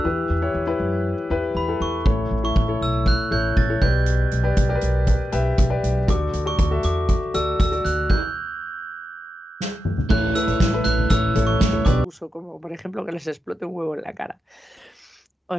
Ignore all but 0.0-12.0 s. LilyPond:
<<
  \new Staff \with { instrumentName = "Glockenspiel" } { \time 4/4 \key a \mixolydian \tempo 4 = 119 e'''8 r2 r8 b''8 cis'''8~ | cis'''8. cis'''8. e'''8 fis'''8 g'''8 a'''8 g'''8~ | g'''8 r2. r8 | d'''8. cis'''8. d'''4 e'''8 e'''8 fis'''8 |
g'''2. r4 | fis'''8 e'''4 fis'''8 e'''8. cis'''8. d'''8 | }
  \new Staff \with { instrumentName = "Grand piano" } { \time 4/4 \key a \mixolydian <e' g' b'>8 r16 <e' g' cis''>16 r16 <e' g' b'>4 r16 <e' g' b'>8 r16 <e' g' a'>8 r16 | <e' a' cis''>8 r16 <e' a' e''>16 r16 <e' a' cis''>4 r16 <e' a' cis''>8 r16 <e' a' cis''>16 <g' b' d''>8~ | <g' b' d''>8 r16 <g' b' d''>16 r16 <g' bes' b' d''>4 r16 <g' b' e''>8 r16 <g' b' d''>8 r16 | <fis' a' d''>8 r16 <fis' a' d''>16 r16 <fis' a' e''>4 r16 <fis' a' d''>8 r16 <fis' a' d''>8 r16 |
r1 | <e' a' cis''>16 r16 <e' a' b'>8 r16 <e' a' b'>8 r16 <e' a' cis''>16 r16 <e' a' cis''>8 r16 <e' a' cis''>16 <g' b' d''>8 | }
  \new Staff \with { instrumentName = "Grand piano" } { \clef bass \time 4/4 \key a \mixolydian e4. r2 r8 | a,4. r2 b,8~ | b,4 r2. | d4. r2 r8 |
r1 | a,4. r2 b,8 | }
  \new Staff \with { instrumentName = "Clean electric guitar" } { \time 4/4 \key a \mixolydian r1 | r1 | r1 | r1 |
r1 | <a e' a' cis''>8. <e' a' cis''>8. <a e' a' cis''>8 <a e' a' cis''>4 <a e' a' cis''>8 <b d' g' d''>8 | }
  \new Staff \with { instrumentName = "Upright bass" } { \clef bass \time 4/4 \key a \mixolydian e,8 e,8 e,8 fis,8. r16 e,8 e,8 e,8 | a,,8 a,,8 a,,8 b,,8. r16 a,,8 a,,8 b,,8~ | b,,8 b,,8 b,,8 b,,8. r16 b,,8 b,,8 b,,8 | d,8 d,8 d,8 e,8. r16 d,8 d,8 d,8 |
r1 | a,,8 r16 a,,16 a,,8 a,,8 a,,8 a,,8 a,,8 b,,8 | }
  \new DrumStaff \with { instrumentName = "Drums" } \drummode { \time 4/4 r4 r4 r4 r4 | bd4 bd4 bd4 bd8 bd8 | hh8 hh8 <hh bd>8 hh8 <hh bd>8 hh8 <hh bd>8 hh8 | <hh bd>8 hh8 <hh bd>8 hh8 <hh bd>8 hh8 <hh bd>16 hh16 hh8 |
<cymc bd>4 r4 r4 sn8 toml16 tomfh16 | <cymc bd>8 hh16 hh16 <hh bd sn>8 hh16 tomfh16 <hh bd>8 <hh tomfh>8 <hh bd sn>16 tomfh16 <hh bd tomfh>8 | }
>>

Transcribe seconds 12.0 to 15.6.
uso, como por ejemplo que les explote un huevo en la cara. O